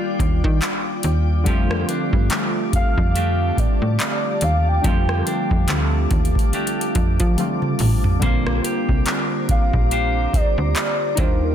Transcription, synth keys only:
Already playing: G3 A#3 D4 F4
1.44 D3 G3 A3
1.49 C4 F4
4.82 D3 G3 A3
4.86 C4 F4
7.37 D3 G3 A3 C4 F4
8.20 D3 G3 A#3
8.24 C4 F4
11.15 G3 A#3 D#4
11.20 D4 F4

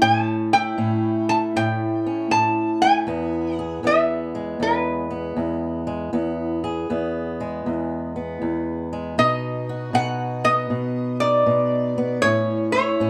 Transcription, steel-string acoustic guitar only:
Already playing: E4
0.02 A2 C#4
0.53 E4
0.78 A2 C#4
1.29 A3
1.56 A2
2.06 C#4
2.31 A2
2.82 A3
3.07 E2 B3
3.59 G#4
3.83 E2 B3
4.35 G#3
4.60 E2
5.11 B3
5.37 E2
5.87 G#3
6.13 E2 B3
6.64 G#4
6.90 E2 B3
7.40 G#3
7.66 E2
8.16 B3
8.42 E2
8.93 G#3
9.18 B2 D#4
9.69 F#4
9.93 B2 D#4
10.44 B3
10.70 B2
11.21 D#4
11.46 B2
11.98 B3
12.23 A2 C#4
12.74 E4
13.00 A2 C#4

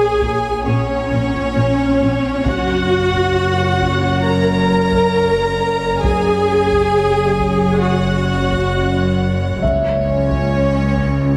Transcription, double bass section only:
0.22 A#1
0.66 A#1
1.11 A#1
1.56 A#1
2.01 A#1
2.46 F#1
6.04 F#1
9.61 C#2

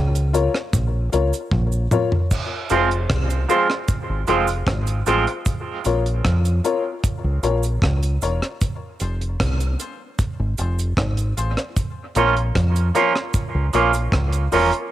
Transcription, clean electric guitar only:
2.70 F3 G#3 C4 F4
3.49 F3 G#3 C4 F4
3.70 muted clean electric guitar stroke
4.28 F3 G#3 C4 F4
5.07 F3 G#3 C4 F4
5.28 muted clean electric guitar stroke
12.16 F3 A#3 C#4 F4
12.95 F3 A#3 C#4 F4
13.15 muted clean electric guitar stroke
13.73 F3 A#3 C#4 F4
14.52 F3 A#3 C#4 F4

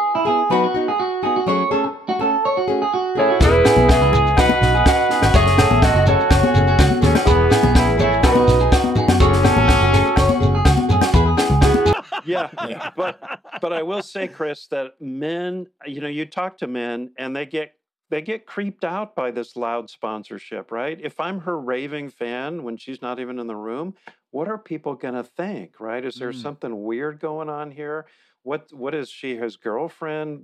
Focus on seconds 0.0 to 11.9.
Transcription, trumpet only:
3.18 E4
3.44 E4
3.92 G#4
4.40 B4
4.88 B4
5.36 G#4
5.84 F#4
6.09 F#4
7.06 C#4
7.29 B3
7.78 E4
8.02 E4
8.27 D#4
9.22 C#4
11.65 B3

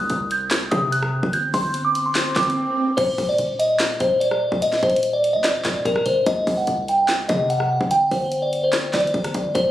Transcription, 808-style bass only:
0.10 C2
0.72 C3
1.23 G1
1.54 G1
2.36 G1
2.98 D#1
3.18 D#1
3.39 D#1
4.01 D#1
4.52 D#1
4.83 D#1
5.34 D#2
5.49 D#1
5.65 D#1
5.85 D#1
6.06 D#1
6.26 C2
6.47 C2
6.68 C2
7.29 C3
7.81 G1
8.11 G1
8.94 G1
9.14 G1
9.35 G1
9.55 D#1

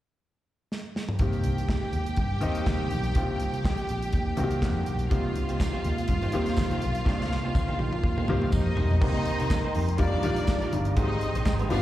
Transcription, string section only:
1.20 G4 G5
5.11 F4 F5
8.52 D#4 D#5
9.01 D#4 D#5
9.99 D4 D5
10.98 D#4 D#5
11.70 F4 F5

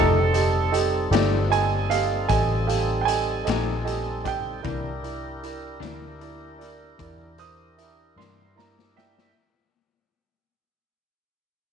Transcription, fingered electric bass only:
Already playing: F1
1.11 G1
2.30 A1
3.48 A#1
4.64 C2
5.80 D2
6.99 E2
8.16 G2

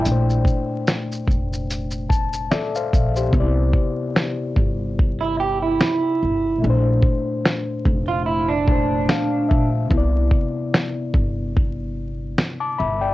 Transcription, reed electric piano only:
Already playing: D5 G5
0.00 A#2 A3
0.08 D4 C5
2.10 A5
2.51 A4 D5 E5
2.76 C5 F5
3.16 G4 C5
3.29 C3 B3
3.37 E4 D5
6.58 A#2 A3
6.66 D4 C5
8.66 A#2 A3 D4 A5
8.72 C5
9.11 F5
9.49 E5
9.86 C3 B3
9.94 E4 D5
12.61 A5 D6
12.79 E5 B5
13.01 D5 G5

